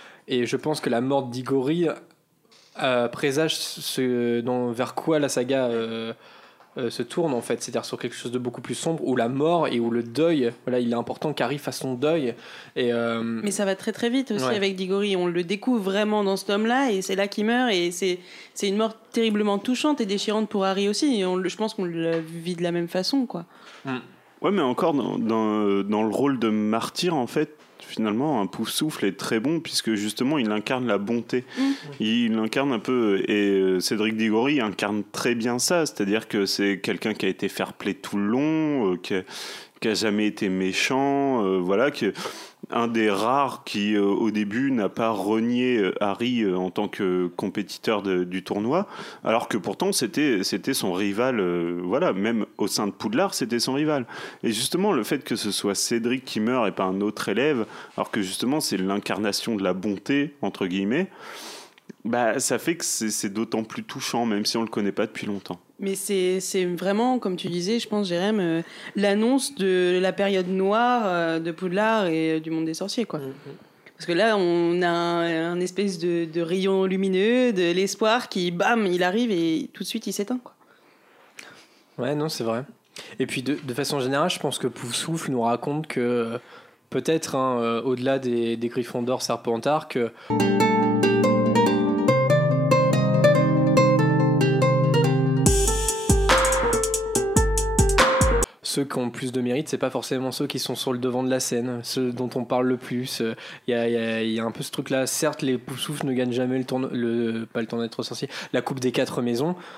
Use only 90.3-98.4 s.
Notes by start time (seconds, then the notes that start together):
Already playing: A#2 G3 A3 D4 A4 G5
90.39 G3 G4
90.60 A3 A4
90.82 D4
91.03 G4
91.24 G3 C5
91.45 A3
91.55 A#4
91.66 D4 G4
91.87 D4
92.08 C3 G3 D#4 C5
92.29 D#3 D5
92.50 C4
92.71 C5
92.92 C3 D#5
93.14 D#3
93.24 D5
93.35 C4 C5
93.56 C4
93.77 C3 C5
93.99 D#3 A4
94.19 C4
94.41 G4
94.62 C3 C5
94.82 D#3
94.94 A#4
95.04 C4 G4
95.25 C4
95.46 G1 G4, closed hi-hat, crash
95.67 A4, closed hi-hat
95.88 closed hi-hat
96.09 G1 G4, closed hi-hat
96.31 C5, clap, closed hi-hat
96.38 closed hi-hat
96.45 closed hi-hat
96.52 closed hi-hat
96.63 A#4
96.73 A4, closed hi-hat
96.83 closed hi-hat
96.94 closed hi-hat
97.15 G4, closed hi-hat
97.36 G1 A4, closed hi-hat
97.58 closed hi-hat
97.79 F#1 G4, closed hi-hat
97.89 closed hi-hat
97.99 C5, clap, closed hi-hat
98.21 G1, closed hi-hat
98.31 A#4